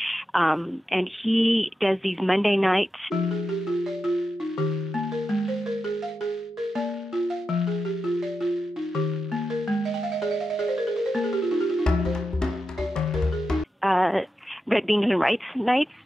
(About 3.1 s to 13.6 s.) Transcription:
3.12 3.49 F3 medium
3.31 3.85 G#4 soft
3.49 4.03 G4 medium
3.67 4.03 F4 medium
3.86 4.40 D5 medium
4.04 4.22 F4 medium
4.40 4.94 D#4 medium
4.58 4.94 D#3 medium
4.58 5.12 G4 medium
4.94 5.31 A#3 medium
5.12 5.49 A#4 medium
5.29 5.66 G#3 medium
5.48 6.03 C5 medium
5.66 6.21 A#4 medium
5.84 6.20 G#4 medium
6.02 6.58 F5 medium
6.21 6.39 G#4 medium
6.57 7.12 A#4 medium
6.75 7.12 A#3 medium
6.75 7.31 D5 medium
7.13 7.49 F4 medium
7.30 7.67 F5 medium
7.49 7.86 F3 medium
7.67 8.22 G#4 medium
7.85 8.40 G4 medium
8.04 8.39 F4 medium
8.22 8.77 D5 medium
8.41 8.59 F4 medium
8.76 9.31 D#4 medium
8.95 9.31 D#3 medium
8.95 9.50 G4 medium
9.32 9.68 A#3 medium
9.50 9.86 A#4 medium
9.68 10.04 G#3 medium
9.85 10.03 D#5 medium
9.94 10.12 G5 medium
10.03 10.21 F5 medium
10.12 10.30 D#5 medium
10.22 10.58 G#4 medium
10.22 10.39 D5 medium
10.31 10.48 D#5 medium
10.40 10.58 F5 medium
10.50 10.67 D#5 medium
10.59 10.77 G#4 medium
10.59 10.76 D5 medium
10.68 10.85 C5 medium
10.78 10.95 A#4 medium
10.87 11.04 G#4 medium
10.96 11.13 A#4 medium
11.06 11.22 C5 medium
11.14 11.51 A#3 medium
11.14 11.31 A#4 medium
11.24 11.40 G#4 medium
11.33 11.49 G4 medium
11.42 11.50 F4 medium
11.51 11.68 D#4 medium
11.51 11.68 F4 medium
11.61 11.77 G4 medium
11.69 11.86 F4 medium
11.79 11.95 D#4 medium
11.86 12.24 F3 medium
11.86 djembe slap medium
11.86 djembe bass medium
12.05 12.60 C5 medium
12.05 djembe tone medium
12.15 djembe slap medium
12.33 djembe bass medium
12.42 12.78 C4 medium
12.42 djembe slap medium
12.42 djembe tone medium
12.69 djembe slap soft
12.78 13.14 D5 medium
12.78 djembe tone medium
12.96 13.32 D#3 medium
12.96 djembe slap medium
13.14 13.64 A#4 medium
13.14 djembe tone medium
13.22 djembe slap soft
13.22 djembe bass soft
13.31 13.64 G#4 medium
13.31 djembe slap soft
13.50 13.64 D#4 medium
13.50 djembe slap medium
13.50 djembe tone medium
13.59 djembe slap soft

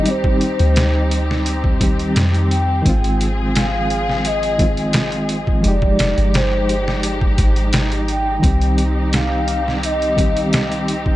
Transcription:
0.00 0.56 C2 loud
0.00 1.80 D#3 medium
0.00 0.06 G3 medium
0.00 0.08 C4 medium
0.00 5.61 C4 medium
0.00 2.82 D#4 medium
0.00 1.75 D#4 medium
0.00 0.11 G4 medium
0.00 2.82 G4 medium
0.00 0.10 D#5 loud
0.06 1.76 G3 medium
0.06 1.77 C4 medium
0.06 1.47 C5 loud
0.06 closed hi-hat medium
0.11 1.79 G4 medium
0.24 kick loud
0.41 closed hi-hat medium
0.59 2.16 D2 medium
0.59 closed hi-hat soft
0.76 snare loud
0.76 closed hi-hat medium
1.11 closed hi-hat medium
1.31 snare medium
1.46 closed hi-hat medium
1.64 kick medium
1.80 2.05 D#3 medium
1.80 2.06 G3 medium
1.80 2.07 C4 medium
1.80 2.07 G4 medium
1.80 kick loud
1.80 closed hi-hat medium
1.99 closed hi-hat soft
2.16 2.82 F2 medium
2.16 snare loud
2.16 closed hi-hat medium
2.34 closed hi-hat soft
2.51 3.17 G5 loud
2.51 closed hi-hat medium
2.82 4.54 D#3 medium
2.82 5.61 F3 medium
2.82 4.55 G#3 medium
2.82 5.61 G#4 medium
2.82 kick loud
2.82 closed hi-hat medium
2.86 5.61 G#1 loud
2.86 4.56 C4 medium
2.86 4.58 F4 medium
3.04 closed hi-hat soft
3.21 closed hi-hat medium
3.55 4.28 F5 loud
3.55 snare loud
3.55 closed hi-hat medium
3.90 closed hi-hat medium
4.09 snare soft
4.25 5.30 D#5 loud
4.25 closed hi-hat medium
4.43 closed hi-hat soft
4.59 4.84 D#3 medium
4.59 4.85 G#3 medium
4.59 4.86 C4 medium
4.59 4.86 F4 medium
4.59 kick loud
4.59 closed hi-hat medium
4.77 closed hi-hat soft
4.93 snare loud
4.93 closed hi-hat medium
5.12 closed hi-hat soft
5.29 closed hi-hat medium
5.47 kick medium
5.60 7.33 F3 medium
5.60 7.34 G#3 medium
5.60 8.40 G#3 medium
5.60 11.16 D#4 medium
5.60 8.40 G4 medium
5.60 closed hi-hat medium
5.65 6.14 F1 loud
5.65 7.35 D#4 medium
5.65 7.36 G4 medium
5.65 6.37 D5 loud
5.82 kick loud
5.99 snare loud
5.99 closed hi-hat medium
6.18 7.38 G1 medium
6.18 closed hi-hat soft
6.34 7.04 C5 loud
6.34 snare loud
6.34 closed hi-hat medium
6.69 closed hi-hat medium
6.88 snare medium
7.03 closed hi-hat medium
7.21 kick loud
7.38 8.40 G#1 medium
7.38 kick loud
7.38 closed hi-hat medium
7.56 closed hi-hat soft
7.73 snare loud
7.73 closed hi-hat medium
7.92 closed hi-hat soft
8.08 8.75 G5 loud
8.08 closed hi-hat medium
8.39 10.11 D#3 medium
8.39 10.13 G3 medium
8.39 11.16 C4 medium
8.39 kick loud
8.43 11.16 C2 loud
8.43 10.14 C4 medium
8.43 11.16 G4 medium
8.43 10.15 G4 medium
8.43 closed hi-hat medium
8.61 closed hi-hat soft
8.78 closed hi-hat medium
9.13 9.79 F5 loud
9.13 snare loud
9.13 closed hi-hat medium
9.48 closed hi-hat medium
9.68 snare soft
9.83 10.84 D#5 loud
9.83 closed hi-hat medium
10.02 closed hi-hat soft
10.16 10.42 D#3 medium
10.16 10.43 G3 medium
10.16 10.44 C4 medium
10.16 10.44 G4 medium
10.16 kick loud
10.16 closed hi-hat medium
10.37 closed hi-hat soft
10.53 snare loud
10.53 closed hi-hat medium
10.72 closed hi-hat soft
10.88 closed hi-hat medium
11.06 kick medium

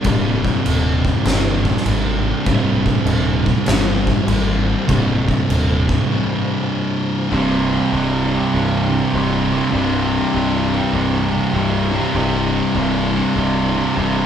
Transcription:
0.00 7.27 C3 medium
0.00 2.44 G3 medium
0.00 7.28 D4 medium
0.04 0.51 C1 loud
0.04 1.24 C2 loud
0.04 2.44 C2 medium
0.04 1.25 G2 loud
0.04 2.46 G2 medium
0.04 1.27 C3 loud
0.04 2.48 C3 medium
0.04 kick loud
0.04 crash medium
0.45 kick medium
0.66 1.11 D#1 medium
0.66 crash medium
1.05 kick medium
1.25 1.71 G1 loud
1.25 2.45 C2 medium
1.25 2.46 G2 medium
1.25 2.48 C3 medium
1.25 snare loud
1.25 crash medium
1.65 kick medium
1.77 snare soft
1.85 2.31 G#1 loud
1.85 crash medium
2.44 2.92 C1 medium
2.44 4.87 C2 loud
2.44 3.66 C2 loud
2.44 3.67 G2 loud
2.44 4.88 G2 medium
2.44 7.27 F3 medium
2.44 kick loud
2.44 crash medium
2.48 3.69 C3 loud
2.48 4.90 C3 loud
2.86 kick medium
3.05 3.51 D#1 medium
3.05 crash medium
3.46 kick medium
3.66 4.13 G1 medium
3.66 4.88 C2 medium
3.66 4.88 G2 medium
3.66 4.91 C3 medium
3.66 snare loud
3.66 crash medium
4.07 kick medium
4.27 4.73 G#1 loud
4.27 crash medium
4.87 5.34 C1 loud
4.87 7.29 C2 medium
4.87 6.08 C2 medium
4.87 7.30 G2 loud
4.87 6.09 G2 medium
4.87 7.31 C3 loud
4.87 kick loud
4.87 crash medium
4.92 6.10 C3 loud
5.29 kick medium
5.49 5.95 D#1 medium
5.49 crash medium
5.89 kick medium
6.09 7.29 C2 medium
6.09 7.30 G2 medium
6.09 7.31 C3 medium
7.30 7.77 C1 loud
7.30 9.53 C2 loud
7.30 7.91 C2 medium
7.30 7.91 G2 loud
7.30 9.50 G2 loud
7.30 14.26 C3 medium
7.30 7.92 C3 loud
7.30 9.50 C3 loud
7.30 14.26 G3 medium
7.30 14.26 D4 medium
7.91 8.37 C1 medium
7.91 8.31 C2 medium
7.91 8.30 G2 loud
7.91 8.31 C3 loud
8.31 8.52 C2 medium
8.31 8.53 G2 medium
8.31 8.53 C3 medium
8.53 8.98 C1 medium
8.53 9.13 C2 loud
8.53 9.14 G2 loud
8.53 9.15 C3 loud
8.89 9.11 G2 medium
8.89 9.13 C3 medium
8.94 9.10 C2 medium
9.13 9.58 C1 loud
9.13 9.53 C2 medium
9.13 9.52 G2 medium
9.13 9.53 C3 medium
9.51 9.72 C2 loud
9.51 9.70 C2 medium
9.51 9.72 G2 medium
9.51 9.74 C3 medium
9.51 9.74 C3 loud
9.70 10.18 C1 medium
9.70 11.94 C2 medium
9.70 10.33 C2 loud
9.70 11.92 G2 loud
9.70 10.32 G2 loud
9.70 11.91 C3 loud
9.70 10.33 C3 loud
10.33 10.79 C1 loud
10.33 10.72 C2 medium
10.33 10.72 G2 medium
10.33 10.73 C3 medium
10.73 10.94 C2 medium
10.73 10.93 G2 medium
10.73 10.94 C3 loud
10.93 11.39 C1 medium
10.93 11.53 C2 loud
10.93 11.53 G2 loud
10.93 11.54 C3 loud
11.31 11.52 G2 medium
11.31 11.54 C3 medium
11.35 11.51 C2 medium
11.53 11.99 C1 loud
11.53 11.92 C2 medium
11.53 11.91 G2 medium
11.53 11.92 C3 medium
11.91 12.14 C2 loud
11.91 12.11 C2 medium
11.91 12.13 G2 loud
11.91 12.12 G2 medium
11.91 12.15 C3 medium
11.91 12.15 C3 loud
12.12 12.60 C1 loud
12.12 14.26 C2 loud
12.12 12.75 C2 loud
12.12 14.26 G2 medium
12.12 12.75 G2 loud
12.12 14.26 C3 loud
12.12 12.76 C3 loud
12.75 13.20 C1 medium
12.75 13.13 C2 medium
12.75 13.13 G2 medium
12.75 13.14 C3 medium
13.14 13.34 C2 medium
13.14 13.33 G2 medium
13.14 13.35 C3 medium
13.34 13.81 C1 medium
13.34 13.95 C2 loud
13.34 13.95 G2 loud
13.34 13.96 C3 loud
13.74 13.95 G2 medium
13.74 13.98 C3 loud
13.78 13.95 C2 medium
13.95 14.26 C1 loud
13.95 14.26 C2 loud
13.95 14.26 G2 medium
13.95 14.26 C3 loud

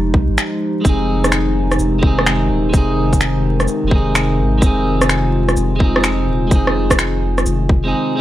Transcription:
0.00 0.15 F1 loud
0.00 0.81 F3 medium
0.00 7.89 G#3 medium
0.00 4.59 D#4 medium
0.00 0.81 G4 medium
0.14 0.28 C2 loud
0.14 kick loud
0.29 0.37 G#1 medium
0.38 finger snap loud
0.38 shaker medium
0.81 1.78 F1 loud
0.81 7.90 C3 medium
0.81 1.98 G#3 medium
0.81 2.01 C4 medium
0.81 kick loud
0.81 shaker medium
0.86 7.90 D#3 medium
0.86 2.02 D#4 medium
0.86 2.03 G#4 medium
1.24 cross-stick medium
1.24 shaker soft
1.32 finger snap medium
1.32 shaker soft
1.72 cross-stick medium
1.72 shaker soft
1.79 2.49 F1 medium
1.79 shaker soft
1.99 2.68 G#3 medium
1.99 2.71 C4 medium
1.99 kick loud
2.04 2.73 D#4 medium
2.04 2.74 G#4 medium
2.19 cross-stick medium
2.26 finger snap loud
2.26 shaker medium
2.50 2.72 D#1 loud
2.69 3.87 G#3 medium
2.69 3.89 C4 medium
2.73 3.67 F1 loud
2.73 3.90 D#4 medium
2.73 3.92 G#4 loud
2.73 kick loud
2.73 shaker soft
3.13 kick medium
3.13 shaker medium
3.21 finger snap medium
3.21 shaker soft
3.60 cross-stick soft
3.60 shaker soft
3.68 shaker medium
3.84 4.40 F1 medium
3.88 4.57 G#3 medium
3.88 4.60 C4 medium
3.88 kick loud
3.93 4.61 D#4 medium
3.93 4.63 G#4 medium
4.15 finger snap loud
4.15 shaker medium
4.39 4.61 G#1 loud
4.58 5.56 F1 loud
4.58 5.75 G#3 medium
4.58 5.78 C4 medium
4.58 kick loud
4.62 5.79 D#4 medium
4.62 7.90 F4 medium
4.62 shaker medium
4.66 5.81 G#4 loud
5.01 cross-stick medium
5.01 shaker medium
5.09 finger snap medium
5.09 shaker medium
5.49 cross-stick medium
5.49 shaker soft
5.57 6.27 F1 medium
5.57 shaker soft
5.76 6.46 G#3 medium
5.76 6.49 C4 medium
5.80 6.50 D#4 medium
5.80 kick loud
5.84 6.51 G#4 medium
5.96 cross-stick medium
6.04 finger snap medium
6.04 shaker medium
6.28 6.50 D#1 loud
6.47 7.45 F1 loud
6.47 7.66 G#3 medium
6.47 7.67 C4 medium
6.47 kick loud
6.47 shaker medium
6.53 7.68 D#4 medium
6.53 7.70 G#4 loud
6.67 cross-stick medium
6.90 kick medium
6.90 cross-stick medium
6.90 shaker medium
6.99 finger snap loud
6.99 shaker medium
7.38 cross-stick medium
7.38 shaker soft
7.46 7.93 F1 medium
7.46 shaker medium
7.69 kick loud
7.84 8.14 G#3 medium
7.84 8.15 C4 medium
7.84 8.16 D#4 medium
7.88 8.16 G#4 medium
8.16 8.21 G#3 medium
8.16 8.21 C4 medium

